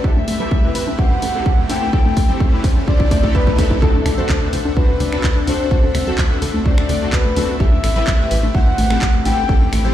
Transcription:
Already playing: riser
0.04 A1 A3 C4 E4 G4 A4 B4 E5, kick
0.16 A3, high conga
0.28 A1 A3, open hi-hat
0.40 C4 E4 G4 A4 B4, low conga
0.51 A1 A3, kick, high conga
0.64 A3 C4 E4 G4 B4
0.75 A1 B4, open hi-hat
0.87 A3, high conga
0.99 A1 A3 C4 E4 G4 C5 F#5, kick
1.22 A1 A3, open hi-hat, high conga
1.35 A3 C4 E4 G4 A4
1.46 A1 G4, kick
1.58 A3
1.69 A2 A3 C4 E4 G4 A4 G5, open hi-hat, high conga
1.82 A3
1.93 A1 C4 E4 G4 A4, kick
2.05 A3, high conga
2.17 A1 A3, kick, open hi-hat
2.29 C4 E4 G4 A4 C5, low conga
2.40 A1 A3, kick, high conga
2.53 A3 C4 E4 G4 B4
2.64 A1 C5, kick, open hi-hat
2.76 A3, high conga
2.88 A1 A3 C4 E4 G4 C5 D5, kick
3.00 kick
3.11 A1 A3, kick, open hi-hat, high conga
3.24 A3 C4 E4 G4 A4, kick
3.35 A1 B4 E5, kick
3.47 A3, kick
3.58 A1 A3 C4 E4 G4 A4, kick, open hi-hat, high conga, low conga
3.71 A3, kick
3.82 D2 C4 D4 F#4 A4 E5 F#5, kick, impact
3.94 D4, high conga
4.06 D2 D4, finger snap, open hi-hat
4.18 C4 D4 F#4 A4 C5, low conga
4.29 D2 D4, kick, clap, high conga
4.42 C4 D4 F#4 B4
4.53 D2 C5, open hi-hat
4.65 D4, high conga
4.77 D2 C4 D4 F#4 B4 C5, kick
5.00 D2 D4, open hi-hat, high conga
5.13 C4 D4 F#4 A4, finger snap
5.24 D2 A4, kick, clap
5.36 D4
5.47 D2 C4 D4 F#4 A4 C5, open hi-hat, high conga
5.60 D4
5.71 D2 C4 D4 F#4 A4, kick
5.83 A3, high conga
5.95 D2 A3, finger snap, open hi-hat
6.07 C4 D4 F#4 A4, low conga
6.18 D2 A3, kick, clap, high conga
6.31 A3 C4 D4 F#4 B4
6.42 D2 A4, open hi-hat
6.54 A3, high conga
6.66 D2 A3 C4 D4 F#4 C5 D5, kick
6.78 finger snap
6.89 D2 A3, open hi-hat, high conga
7.02 A3 C4 D4 F#4 A4
7.13 D2 F#4 B4, kick, clap
7.25 A3
7.36 D2 A3 C4 D4 F#4 A4, open hi-hat, high conga, low conga
7.49 A3
7.60 A1 A3 C4 E4 G4 A4 B4 E5, kick
7.72 A3, high conga
7.84 A1 A3, finger snap, open hi-hat
7.96 C4 E4 G4 A4 B4, low conga
8.07 A1 A3, kick, clap, high conga
8.20 A3 C4 E4 G4 B4
8.31 A1 B4, open hi-hat
8.43 A3, high conga
8.55 A1 A3 C4 E4 G4 C5 F#5, kick
8.78 A1 A3, open hi-hat, high conga
8.90 A3 C4 E4 G4 A4, finger snap
9.02 A1 G4, kick, clap
9.14 A3
9.25 A1 A3 C4 E4 G4 A4 G5, open hi-hat, high conga
9.38 A3
9.49 A1 C4 E4 G4 A4, kick
9.61 A3, high conga
9.73 A1 A3, finger snap, open hi-hat
9.85 C4 E4 G4 A4 C5, low conga

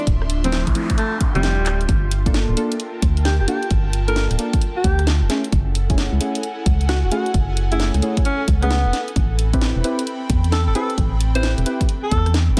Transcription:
Already playing: D4 F4 E5 C6
0.07 D1, kick, closed hi-hat, noise sweep
0.22 cross-stick
0.30 open hi-hat
0.44 F3 A3 C4 E4, closed hi-hat
0.52 snare, closed hi-hat
0.67 A1, kick, cross-stick, open hi-hat
0.75 F3 A3 C4 E4, open hi-hat
0.90 kick, closed hi-hat
0.98 A3, closed hi-hat
1.21 kick, open hi-hat
1.35 F1 F3 G3 A3 C4 E4, cross-stick, closed hi-hat
1.43 snare, closed hi-hat
1.58 D1
1.66 clap, open hi-hat
1.81 closed hi-hat
1.89 G1, kick, closed hi-hat
1.99 A#4
2.11 open hi-hat
2.26 A#3 D4 F4 A4 A5, kick, closed hi-hat
2.34 G5, snare, closed hi-hat
2.49 D1
2.57 A#3 D4 F4 A4, open hi-hat
2.72 closed hi-hat
2.80 closed hi-hat
3.02 D2, kick, open hi-hat
3.17 closed hi-hat
3.25 G4, snare, closed hi-hat
3.40 F1 G4
3.48 A#3 D4 F4 G4 A4, open hi-hat
3.63 closed hi-hat
3.71 G1, kick, closed hi-hat
3.93 open hi-hat
4.08 A#3 D4 F4 A4 A#4, closed hi-hat
4.16 snare, closed hi-hat
4.31 D1, cross-stick, open hi-hat
4.39 A#3 D4 F4 A4, open hi-hat
4.53 kick, closed hi-hat
4.61 closed hi-hat
4.76 G4
4.84 D2, kick, open hi-hat
4.99 cross-stick, closed hi-hat
5.07 snare, closed hi-hat
5.22 F1
5.30 A3 C#4 E4 G#4, snare, open hi-hat
5.34 A4
5.44 F#5, closed hi-hat
5.52 F#1, kick, closed hi-hat
5.75 G#5, open hi-hat
5.90 A3 C#4 E4 G#4, kick, closed hi-hat
5.98 snare, closed hi-hat
6.13 C#2
6.20 A3 C#4 E4 G#4, open hi-hat
6.35 closed hi-hat
6.43 closed hi-hat
6.66 C#2, kick, open hi-hat
6.81 closed hi-hat
6.89 F#4, snare, closed hi-hat
7.03 E1 F#4
7.11 A3 C#4 E4 F#4 G#4, open hi-hat
7.26 closed hi-hat
7.34 F#1, kick, closed hi-hat
7.57 open hi-hat
7.72 A3 C#4 E4 G#4, closed hi-hat
7.80 snare, closed hi-hat
7.94 C#2, cross-stick, open hi-hat
8.02 A3 C#4 E4 G#4, open hi-hat
8.17 kick, closed hi-hat
8.25 C#4, closed hi-hat
8.48 C#2, kick, open hi-hat
8.62 A3 B3 C#4 E4 G#4, cross-stick, closed hi-hat
8.71 snare, closed hi-hat
8.85 E1
8.93 snare, open hi-hat
9.08 closed hi-hat
9.16 A1 C4, kick, closed hi-hat
9.28 B5
9.34 G5
9.39 open hi-hat
9.53 C4 E4 G4 B4, kick, closed hi-hat
9.61 snare, closed hi-hat
9.76 E1
9.84 C4 E4 G4 B4, open hi-hat
9.99 closed hi-hat
10.07 closed hi-hat
10.30 E2, kick, open hi-hat
10.44 closed hi-hat
10.52 A4, snare, closed hi-hat
10.67 G1 A4
10.75 C4 E4 G4 A4 B4, open hi-hat
10.90 closed hi-hat
10.98 A1, kick, closed hi-hat
11.21 open hi-hat
11.35 C4 E4 G4 B4 C5, closed hi-hat
11.43 snare, closed hi-hat
11.58 E1, cross-stick, open hi-hat
11.66 C4 E4 G4 B4, open hi-hat
11.81 kick, closed hi-hat
11.89 closed hi-hat
12.03 A4
12.11 E2, kick, open hi-hat
12.26 cross-stick, closed hi-hat
12.34 snare, closed hi-hat
12.49 G1

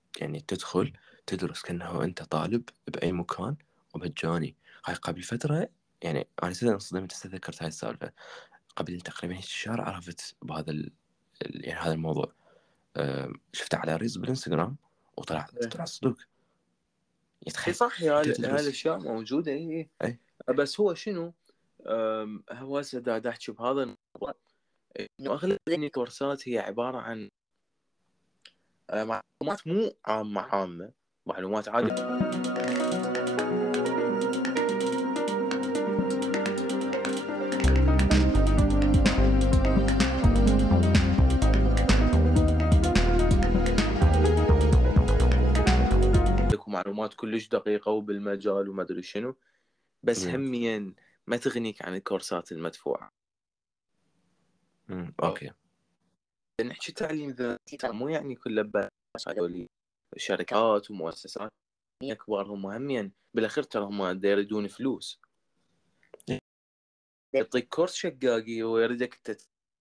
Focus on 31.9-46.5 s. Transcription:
Already playing: B3 F#4 C#5 D#5 F6
31.97 B3, closed hi-hat
32.09 B3
32.21 D#4, low conga
32.32 F#3, closed hi-hat
32.44 B3, closed hi-hat
32.56 B3, finger snap
32.60 finger snap
32.64 B3, finger snap
32.68 finger snap, closed hi-hat
32.70 finger snap, closed hi-hat
32.73 closed hi-hat
32.75 finger snap, closed hi-hat
32.77 D#4, closed hi-hat
32.80 closed hi-hat
32.84 closed hi-hat
32.88 F#3, closed hi-hat
32.92 closed hi-hat
32.95 closed hi-hat
32.99 B3, closed hi-hat
33.03 closed hi-hat
33.15 B3, finger snap
33.27 B3, closed hi-hat
33.37 D#4 G#4, finger snap, closed hi-hat
33.50 F#3
33.61 B3 G#4
33.74 B3, finger snap, closed hi-hat
33.85 G3 C4 A#4, closed hi-hat
33.98 D4
34.07 G3 D4 A#4
34.18 C4 G4, closed hi-hat
34.33 C4, closed hi-hat
34.45 C4, finger snap
34.55 D4 A#4, finger snap, closed hi-hat
34.69 G3, closed hi-hat
34.80 C4, closed hi-hat
34.86 closed hi-hat
34.92 C4, closed hi-hat
34.98 closed hi-hat
35.04 C4
35.16 D4, closed hi-hat
35.28 G3, closed hi-hat
35.40 C4
35.51 C4, finger snap
35.63 C4, closed hi-hat
35.75 D4, closed hi-hat
35.87 G3
35.99 C4, low conga
36.10 C4, closed hi-hat
36.22 C4, closed hi-hat
36.34 D4, finger snap
36.46 G3, finger snap, closed hi-hat
36.58 C4, closed hi-hat
36.69 C4, closed hi-hat
36.81 C4, closed hi-hat
36.93 C5, finger snap
37.05 C4, finger snap, closed hi-hat
37.09 closed hi-hat
37.13 closed hi-hat
37.17 closed hi-hat
37.29 D4
37.40 C5
37.52 C4, finger snap, closed hi-hat
37.60 C2 C4 F5, finger snap, closed hi-hat
37.64 C4, finger snap
37.76 C4, finger snap
37.84 D#4 D5
37.99 G3, finger snap, closed hi-hat
38.09 C2 C4 D#4 G5, snare, closed hi-hat
38.14 snare
38.17 snare
38.20 C4, snare
38.34 G1 C4 D#4, closed hi-hat
38.47 D#4, closed hi-hat
38.57 G3 D4, kick, closed hi-hat
38.70 C4, closed hi-hat
38.82 C4, finger snap
38.94 C4, kick, closed hi-hat
39.04 C4 D#4, snare, closed hi-hat
39.17 G1 G3
39.29 C4
39.41 C4, closed hi-hat
39.52 C4, kick, closed hi-hat
39.65 D#4, finger snap
39.77 G3, low conga
39.88 C4, finger snap, closed hi-hat
40.00 C2 C4, snare, closed hi-hat
40.12 C4
40.22 G1 A#3 D#4, kick, closed hi-hat
40.36 G3, closed hi-hat
40.46 G#3 C4, closed hi-hat
40.59 C4, closed hi-hat
40.70 F2 G3 C4
40.77 F3
40.83 G3 D#4, closed hi-hat
40.95 G3, kick, snare, closed hi-hat
41.06 C4
41.18 C2 C4, kick
41.30 C4, closed hi-hat
41.42 G#1 G#3 D#4, closed hi-hat
41.54 G3, finger snap
41.66 B3
41.77 B3 D#4, finger snap, closed hi-hat
41.88 G#1 B3, snare, closed hi-hat
42.01 D#4 A#4
42.13 D#2 G3, closed hi-hat
42.25 B3
42.33 B3 D#4 G#4, kick, closed hi-hat
42.48 B3, closed hi-hat
42.60 D#4, finger snap
42.72 G3, kick, closed hi-hat
42.82 B3 F4, closed hi-hat
42.95 D#1 B3, snare
43.06 B3 F4
43.19 D#4, closed hi-hat
43.31 G3, kick, closed hi-hat
43.43 B3, finger snap
43.55 B3, low conga
43.66 B3, finger snap, closed hi-hat
43.78 G#1 D#4, snare, closed hi-hat
43.90 G3
44.00 D#2 B3 G4, kick, closed hi-hat
44.14 B3, closed hi-hat
44.24 B3 G#4, closed hi-hat
44.37 D#4, closed hi-hat
44.48 D2 G4 A#4, kick
44.61 G4, closed hi-hat
44.73 B1 B3, kick, closed hi-hat
44.84 B4
44.96 B1 B3, kick
45.08 G#1 B4, closed hi-hat
45.20 B1 B3, closed hi-hat
45.32 B3, finger snap
45.40 F#3 B3
45.55 D#4 G#4 D#5, finger snap, closed hi-hat
45.66 B1 F#3 F#4, snare, closed hi-hat
45.79 B3
45.85 C#5
45.91 F#1 B3, closed hi-hat
46.03 B3, closed hi-hat
46.13 D#4 F4, kick, closed hi-hat
46.26 F#3, closed hi-hat
46.38 B3, finger snap

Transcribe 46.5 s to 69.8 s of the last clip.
أكو معلومات كلش دقيقة وبالمجال وما أدري شنو بس. هميا ما تغنيك عن الكورسات المدفوعة. مم، أوكي. نحكي تعليم ذاتي ترى مو يعني كله بس هذول شركات ومؤسسات. كبار هم هميا. بالأخير ترى هم يريدون فلوس. يعطيك كورس شقاقي ويريدك تت...